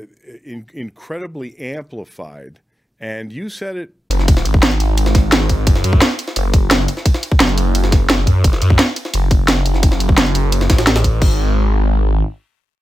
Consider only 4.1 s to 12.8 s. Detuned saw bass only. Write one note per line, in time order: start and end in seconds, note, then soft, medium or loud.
4.11 4.44 F#1 medium
4.45 5.31 G#1 loud
5.32 5.65 G#1 medium
5.67 5.83 F#1 loud
5.84 6.00 F#2 medium
6.36 6.52 F#1 medium
6.54 6.87 F#1 medium
7.40 8.26 F#1 medium
8.27 8.43 F#2 medium
8.44 8.60 F#1 loud
8.62 8.78 F#2 medium
9.14 9.30 F#1 medium
9.31 9.64 F#1 loud
9.66 10.16 F#1 loud
10.18 10.68 F#1 medium
10.70 11.20 A1 loud
11.22 12.22 G#1 loud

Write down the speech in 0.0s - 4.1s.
in, incredibly amplified. And you said it